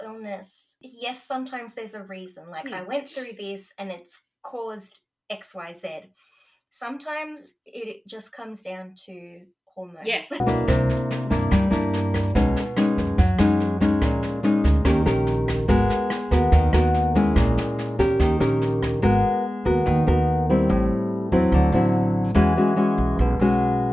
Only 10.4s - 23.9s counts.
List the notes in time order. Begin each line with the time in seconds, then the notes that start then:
Already playing: B1 B2
10.46 A#3 D4 E4, kick, snare
10.68 C2 C3, kick, cross-stick, snare
10.90 snare
11.11 snare
11.30 G2 A#3 D4 E4, kick, snare
11.51 G2 G3, kick, cross-stick, snare
11.71 G2 A#3 D4 E4, snare
11.93 snare
12.14 kick, cross-stick, snare
12.35 B1 B2 G#3 C#4 D#4, kick, snare
12.56 snare
12.77 G#3 C#4 D#4, cross-stick, snare
12.98 F#2, kick, snare
13.18 F#2 F#3, kick, snare
13.38 F#2 G#3 C#4 D#4, cross-stick, snare
13.60 snare
13.80 G#3 C#4 D#4, kick, snare
14.02 A#1 A#2, kick, cross-stick, snare
14.23 snare
14.43 G#3 C#4 D#4, snare
14.64 D2, kick, snare
14.85 D#2 D#3 C#4 G4 A#4, kick, cross-stick, snare
15.05 A#1 C#4 G4 A#4, snare
15.27 snare
15.48 kick, cross-stick, snare
15.68 G#1 G#3 B3 F#4 A#4, kick, snare
15.90 snare
16.10 cross-stick, snare
16.31 D#2 B3 F#4 A#4, kick, snare
16.52 D#2 D#3, kick, snare
16.73 D#2 B3 F#4 A#4, cross-stick, snare
16.94 snare
17.15 G#3 C#4 E4, kick, snare
17.36 A#1 A#2, kick, cross-stick, snare
17.57 snare
17.79 snare
17.99 E2 C#4 G4 A#4, kick, snare
18.20 D#2 D#3, kick, cross-stick, snare
18.40 A#1 C#4 G4 A#4, snare
18.62 snare
18.82 kick, cross-stick, snare
19.02 G#1 G#3 B3 F#4 A#4
19.65 D#2 B3 F#4 A#4
19.86 D#2 D#3
20.07 D#2 B3 F#4 A#4
20.50 G3 C4 E4
20.70 A1 A2
21.32 E2 F#3 C4 E4
21.52 D2 D3
21.72 A1 F#3 C4 E4
22.35 E2 E3 G#3 C#4 F#4
22.57 G#3 C#4 F#4
22.76 G#3 C#4 F#4
22.98 B1
23.19 B1 B2
23.39 B1 G#3 C#4 F#4